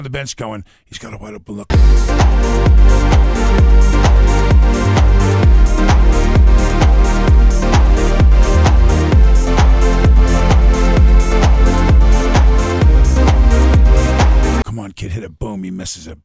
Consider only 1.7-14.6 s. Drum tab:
CC |x---------------|----------------|----------------|----------------|
HH |xxoxxxoxxxoxxxox|xxoxxxoxxxoxxxox|xxoxxxoxxxoxxxox|xxoxxxoxxxoxxxox|
CP |----x-------x---|----x-------x---|----x-------x---|----x-------x---|
BD |o---o---o---o---|o---o---o---o---|o---o---o---o---|o---o---o---o---|

CC |----------------|----------------|----------------|
HH |xxoxxxoxxxoxxxox|xxoxxxoxxxoxxxox|xxoxxxoxxxoxxxox|
CP |----x-------x---|----x-------x---|----x-------x---|
BD |o---o---o---o---|o---o---o---o---|o---o---o---o---|